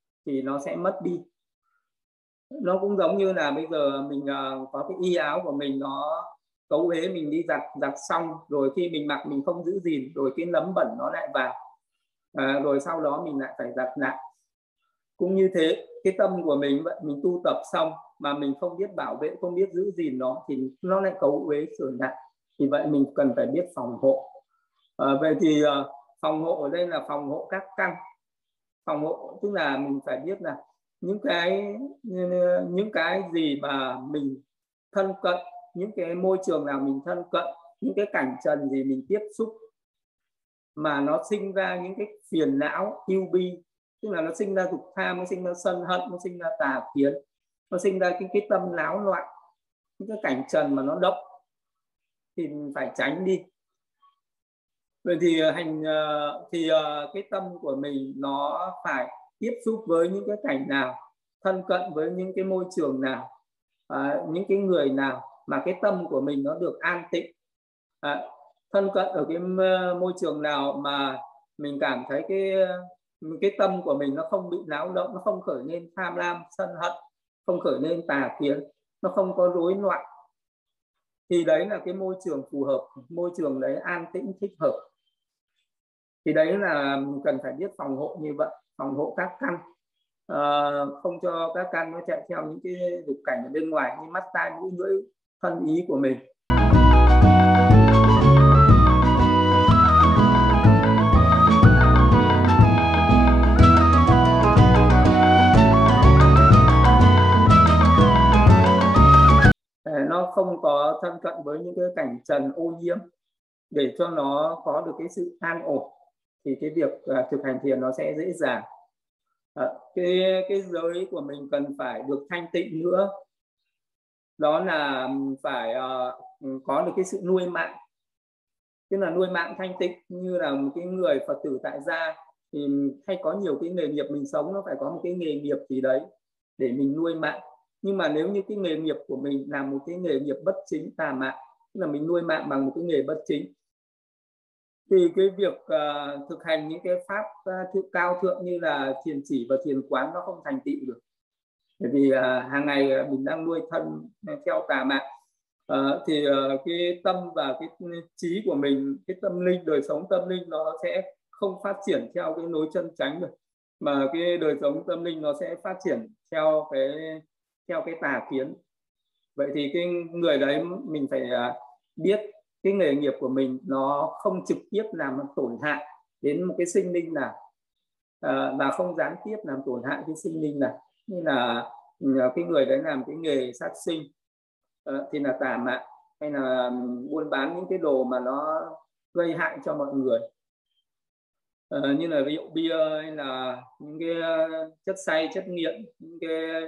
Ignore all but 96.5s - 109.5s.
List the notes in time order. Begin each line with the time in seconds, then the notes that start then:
Already playing: B1 E4
96.57 E3 G#3 B3 G#4 G#5, bodhran
96.62 E4
96.71 B3 D#4 B4 C#5 B5, bodhran
96.75 B1 F#4 B4
96.82 bodhran
96.91 G#4 G#5, bodhran
97.06 B3 D#4 F#4 B4 F#5, bodhran
97.21 F#2 B3 D#4 F#4 G#4 B4 F#5, bodhran
97.40 bodhran
97.55 B3 D#4 F#4 B4, bodhran
97.70 A1 A3 C#4 F#4 A4, bodhran
97.74 A4 A5
97.79 bodhran
97.88 C#5, bodhran
97.93 C#6
98.04 A3 C#4 F#4 A4, bodhran
98.09 B5
98.17 C#2 A3 C#5 D#5, bodhran
98.21 C#4 F#4 A4 C#6
98.37 D#5 D#6, bodhran
98.52 A3 C#4 F#4 A4 E5 E6, bodhran
98.69 B1 B3 D#4 F#4 B4 D#5 D#6, bodhran
98.78 bodhran
98.86 C#5 C#6, bodhran
99.02 B3 D#4 F#4 B4 B5, bodhran
99.15 F#2 B3 D#4 C#5, bodhran
99.19 F#4 B4 B5
99.51 B3 D#4 F#4 B4, bodhran
99.67 E2 E3 G#3 B3 E4 E5, bodhran
99.71 E6
99.77 bodhran
99.83 F#5, bodhran
99.87 D#5 D#6
99.98 E3 F#5, bodhran
100.02 G#3 B3 E4 C#5 C#6
100.12 D#5
100.16 B1 E3 G#3 B3 E4 B4 B5, bodhran
100.35 bodhran
100.49 E3 G#3 B3 E4 G#4, bodhran
100.54 G#5
100.63 A1 A2 E3 A3 C#4 E4 A4 B4 A5, bodhran
100.74 bodhran
100.83 B4 B5, bodhran
100.97 E3 A3 C#4 E4 C#5 C#6, bodhran
101.13 E2 A2 E3 A3 C#4 E4 D#5, bodhran
101.17 D#6
101.32 bodhran
101.46 E3 A3 C#4 E4 C#5, bodhran
101.51 C#6
101.62 B1 B2 D#3 A3 B3 F#4 F#5 F#6, bodhran
101.72 bodhran
101.78 D#5 G#5, bodhran
101.84 D#6
101.95 D#3 A3 B3 F#4 C#5, bodhran
101.99 C#6
102.10 F#2 B2 D#3 A3 B3 F#4 B4 B5, bodhran
102.30 bodhran
102.45 D#3 A3 B3 F#4 A4 A5, bodhran
102.59 E2 E3 G#3 B3 E4 G#4, bodhran
102.64 G#5
102.69 bodhran
102.78 bodhran
102.94 E3 G#3 B3 E4, bodhran
103.09 B1 E3 G#3 B3 E4, bodhran
103.27 bodhran
103.43 E3 G#3 B3 E4, bodhran
103.56 E2 E3 G#3 B3 E4 E5 F#5, bodhran
103.63 E6
103.69 bodhran
103.74 D#4 D#5 F#5, bodhran
103.81 D#6
103.91 E3 G#3 B3 C#4 E4 C#5
103.98 C#6
104.05 B1 E3 G#3 B3 E4, bodhran
104.11 B4 B5
104.25 A3
104.39 E3 G#3 B3 E4 C#5, bodhran
104.43 G#4 G#5
104.55 B1 B3 D#4 F#4 B4 C#5 B5, bodhran
104.66 bodhran
104.75 G#3 G#4 G#5, bodhran
104.88 F#3 B3 D#4 F#4 B4 F#5, bodhran
105.03 F#2 F#3 B3 D#4 F#4 G#4 B4, bodhran
105.10 F#5
105.23 bodhran
105.38 B3 D#4 F#4 B4, bodhran
105.53 A1 A2 F#3 A3 C#4 F#4 A4 A5, bodhran
105.63 bodhran
105.72 C#5 C#6
105.86 F#3 A3 B3 C#4 B4 B5, bodhran
105.90 F#4
105.97 D#5
106.02 C#2 A2 F#3 A3 C#4 F#4 C#5 C#6, bodhran
106.17 D#4 D#5 F#5 D#6, bodhran
106.36 F#3 A3 C#4 E4 F#4 E6, bodhran
106.47 B2 D#3 F#5, bodhran
106.51 B1 A3 B3 D#4 F#4 D#5 D#6
106.59 bodhran
106.68 C#4 C#5 C#6, bodhran
106.83 D#3 A3 B3 B4 B5, bodhran
106.88 F#4
106.94 B4 C#5
106.99 F#2 B2 D#3 A3 B3 F#4 B5, bodhran
107.18 bodhran
107.33 D#3 A3 B3 F#4, bodhran
107.47 E2 E3 G#3 B3 E4 E5 E6, bodhran
107.51 E4
107.58 bodhran
107.66 D#4 D#5 D#6, bodhran
107.81 E3 G#3 B3 E4 C#5 C#6, bodhran
107.85 C#4
107.95 B1 E3 G#3 B3 E4 B4 D#5 B5, bodhran
108.01 B3
108.16 bodhran
108.31 E3 G#3 B3 E4 G#4 G#5, bodhran
108.46 F#2 F#3 A3 C#4 F#4 A4 A5, bodhran
108.56 C#5, bodhran
108.64 B3 B4 B5, bodhran
108.79 F#3 A3 C#4 C#5 C#6, bodhran
108.83 F#4
108.95 C#2 F#3 A3 C#4 D#4 F#4 D#5 D#6, bodhran
109.14 D#4, bodhran
109.24 C#5 F#5, bodhran
109.29 F#3 A3 C#4 F#4 C#6
109.39 G#5 G#6
109.43 B1 B2 D#3 A3 B3 F#4 F#5 F#6, bodhran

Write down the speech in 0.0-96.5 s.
thì nó sẽ mất đi nó cũng giống như là bây giờ mình uh, có cái y áo của mình nó cấu ế mình đi giặt giặt xong rồi khi mình mặc mình không giữ gìn rồi cái nấm bẩn nó lại vào. À, rồi sau đó mình lại phải giặt lại. Cũng như thế cái tâm của mình vậy mình tu tập xong mà mình không biết bảo vệ không biết giữ gìn nó thì nó lại cấu uế trở lại. Thì vậy mình cần phải biết phòng hộ. À, vậy thì uh, phòng hộ ở đây là phòng hộ các căn. Phòng hộ tức là mình phải biết là những cái những cái gì mà mình thân cận, những cái môi trường nào mình thân cận, những cái cảnh trần gì mình tiếp xúc mà nó sinh ra những cái phiền não, yêu bi, tức là nó sinh ra dục tham, nó sinh ra sân hận, nó sinh ra tà kiến, nó sinh ra cái cái tâm náo loạn, những cái cảnh trần mà nó động, thì phải tránh đi. Vậy thì ờ, hành ờ, thì ờ, cái tâm của mình nó phải tiếp xúc với những cái cảnh nào thân cận với những cái môi trường nào à, những cái người nào mà cái tâm của mình nó được an tịnh à, thân cận ở cái môi trường nào mà mình cảm thấy cái ờ, cái tâm của mình nó không bị náo động nó không khởi lên tham lam sân hận không khởi lên tà kiến nó không có rối loạn thì đấy là cái môi trường phù hợp môi trường đấy an tĩnh thích hợp. Thì đấy là cần phải biết phòng hộ như vậy phòng hộ các căn. À, không cho các căn nó chạy theo những cái dục cảnh ở bên ngoài như mắt tai mũi lưỡi thân ý của mình.